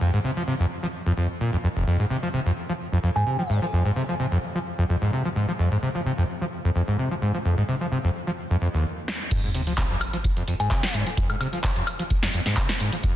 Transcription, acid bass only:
0.01 F2
0.13 G#2
0.24 C3
0.37 F3
0.48 C3
0.60 F2
0.83 F3
1.06 F2
1.17 F2
1.41 A#2
1.53 F2
1.64 F2
1.76 F1
1.87 F2
1.99 G#2
2.10 C3
2.23 F3
2.34 C3
2.46 F2
2.69 F3
2.93 F2
3.03 F2
3.16 G#2
3.27 C3
3.39 F3
3.50 G#2
3.62 F3
3.73 F2
3.85 G#2
3.96 C3
4.09 F3
4.20 C3
4.32 F2
4.55 F3
4.78 F2
4.89 F2
5.02 G#2
5.13 C3
5.25 F3
5.36 G#2
5.49 F3
5.59 F2
5.72 G#2
5.83 C3
5.95 F3
6.06 C3
6.18 F2
6.41 F3
6.65 F2
6.76 F2
6.88 G#2
6.99 C3
7.11 F3
7.22 G#2
7.34 F3
7.45 F2
7.58 G#2
7.69 C3
7.81 F3
7.92 C3
8.04 F2
8.27 F3
8.51 F2
8.61 F2
8.74 D#2
9.31 F2
9.44 G#2
9.55 C3
9.67 F3
9.78 C3
9.90 F2
10.13 F3
10.37 F2
10.48 F2
10.60 G#2
10.71 C3
10.83 F3
10.94 G#2
11.06 F3
11.17 F2
11.30 G#2
11.40 C3
11.53 F3
11.64 C3
11.76 F2
11.99 F3
12.23 F2
12.34 F2
12.46 G#2
12.69 F3
12.80 G#2
12.93 F3
13.04 F2

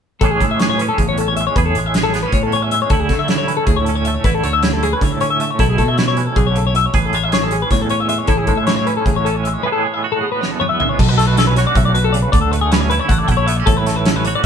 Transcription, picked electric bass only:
0.22 A1
0.40 A2
0.98 A1
1.56 E2
1.76 A1
2.33 A2
2.90 D2
3.09 D3
3.67 D2
4.25 A1
4.44 D2
5.01 D3
5.59 B1
5.78 B2
6.36 B1
6.94 A1
7.13 A1
7.71 A2
8.28 A1
8.48 A2
9.06 A1
10.99 B1
11.75 B1
12.33 D2
13.09 A1
13.29 A#1
13.67 A1

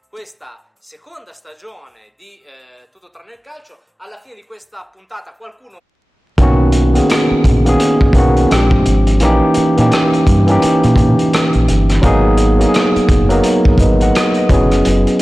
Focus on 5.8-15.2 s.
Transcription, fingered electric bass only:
6.39 B1
7.31 muted fingered electric bass stroke
7.45 A#1
8.02 muted fingered electric bass stroke
8.14 B1
8.52 A#1
8.87 G#1
9.22 A#1
9.57 muted fingered electric bass stroke
9.79 A#2
10.28 G2
10.64 muted fingered electric bass stroke
10.84 A#2
11.55 A#1
11.70 G1
12.04 G#1
12.96 muted fingered electric bass stroke
13.10 F#1
13.66 muted fingered electric bass stroke
13.79 G#1
14.50 F#1
14.87 F#1

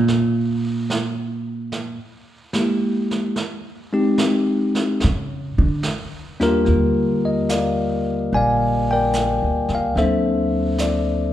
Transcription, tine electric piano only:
2.53 G#3 A#3 E4 G4
3.92 G#3 C4 D#4 G4
6.40 D#2 G3 A#3 D4 F4 A#4
6.45 F4 G4
6.64 D3 G3 A#3
6.69 F4
7.25 D#5
7.50 A#4 D5 F5
8.34 D5 F5 G#5
8.91 A#4 D5 G5
9.75 F5
9.95 F#3 A#3 C4 A4 C5 E5
10.01 D4
10.80 D5

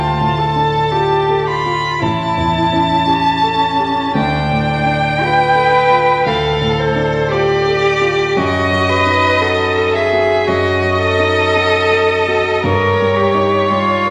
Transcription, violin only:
Already playing: A5
1.48 B5
2.02 A5
4.16 G5
6.26 F5
6.79 C5
7.32 D5
8.36 D#5
9.95 E5
10.48 D#5
12.65 C#5

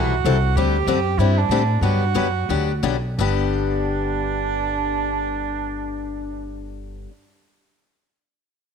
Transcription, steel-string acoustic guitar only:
Already playing: C3 E3 G3 C4 E4 A4
0.25 C3 E3 G3 C4 E4 A4
0.57 D3 G3 C4 D4 G4
0.87 D3 G3 C4 D4 G4
1.19 D3 G3 C4 D4 G4
1.51 D3 G3 C4 D4 G4
1.82 D3 F#3 B3 D4 G4
2.14 D3 F#3 B3 D4 G4
2.49 D3 F#3 B3 D4 G4
2.83 D3 F#3 B3 D4 G4
3.19 G2 D3 B3 D4 G4

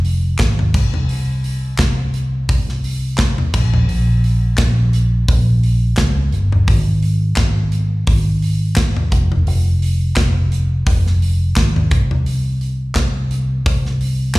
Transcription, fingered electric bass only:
Already playing: F1
0.40 G#1
0.74 C2
1.79 C2
2.49 C2
3.54 A#1
3.88 A#1
4.58 A#1
5.28 A#1
5.98 C#2
6.33 G1
6.68 G#1
7.37 G#1
8.07 G#1
9.12 F1
9.47 F1
10.16 F1
10.87 F1
11.57 G#1
11.91 C2
12.96 C2
13.66 C2

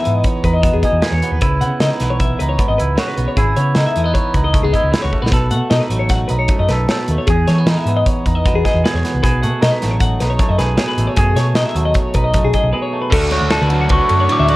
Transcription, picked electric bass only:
0.07 G#2
0.44 E2
0.74 E2
0.92 E2
1.12 E2
1.31 D#2
1.41 C#2
1.61 C#3
1.80 C#3
2.01 B1
2.40 C#2
2.69 G#1
2.81 C#2
3.18 B1
3.37 G#1
3.57 C#3
3.76 C#3
3.96 E2
4.35 C#2
4.64 C#2
4.84 C#2
5.04 C#2
5.23 A#1
5.32 B1
5.51 B2
5.71 B2
5.90 A1
6.30 B1
6.59 F#2
6.69 B1
7.08 D#2
7.28 E2
7.48 E3
7.66 E3
7.85 G#2
8.25 E2
8.54 E2
8.74 E2
8.94 E2
9.14 C2
9.23 B1
9.44 B2
9.63 B2
9.84 A1
10.21 B1
10.50 F#2
10.59 B1
10.98 A1
11.17 F#2
11.35 B2
11.55 B2
11.75 D#2
12.15 B1
12.44 B1
12.63 B1
13.13 D2
13.42 D2
13.62 D2
13.89 C#2
14.10 F#2
14.39 D2

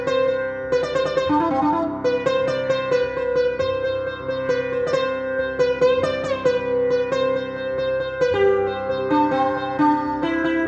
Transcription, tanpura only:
Already playing: C2 G2 C3
0.05 C3
0.63 C2
1.25 G2
1.83 C3
2.41 C3
3.01 C2
3.60 G2
4.20 C3
4.78 C3
5.38 C2
5.97 G2
6.55 C3
7.13 C3
7.72 C2
8.30 G2
8.90 C3
9.48 C3
10.06 C2

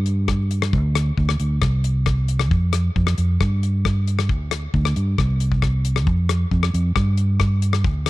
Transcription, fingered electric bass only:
Already playing: G2
0.73 D2
1.18 D2
1.40 D2
1.62 C2
2.51 F2
2.96 F2
3.18 F2
3.41 G2
4.29 D2
4.74 D2
4.96 G2
5.18 C2
6.07 F2
6.51 F2
6.74 F2
6.96 G2
7.85 D2

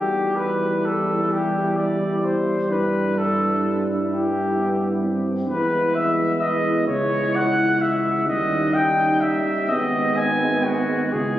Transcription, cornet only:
Already playing: G4
0.36 B4
0.85 A4
1.32 G4
1.77 D5
2.25 C5
2.71 B4
3.18 A4
4.11 G4
5.49 B4
5.95 E5
6.40 D#5
6.87 C#5
7.36 F#5
7.82 E5
8.28 D#5
8.74 G5
9.21 E5
9.69 D#5
10.16 G#5
10.64 F#4
11.13 G#4

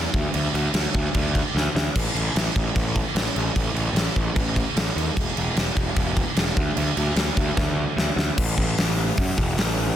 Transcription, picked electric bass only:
0.14 D2
0.34 D2
0.54 D2
0.74 D2
0.94 D2
1.15 D2
1.54 D2
1.75 D2
1.96 A1
2.15 A1
2.35 A1
2.56 A1
2.75 A1
3.15 A1
3.36 A1
3.56 A1
3.74 A1
3.93 A1
4.16 A1
4.36 A1
4.77 A1
4.96 D#2
5.17 E1
5.36 E1
5.56 E1
5.76 E1
5.96 E1
6.37 E1
6.57 D2
6.77 D2
6.97 D2
7.16 D2
7.37 D2
7.57 D2
7.97 D2
8.16 D2
8.38 A1
8.57 A1
8.78 A1
9.18 F#2
9.37 E1
9.57 A1

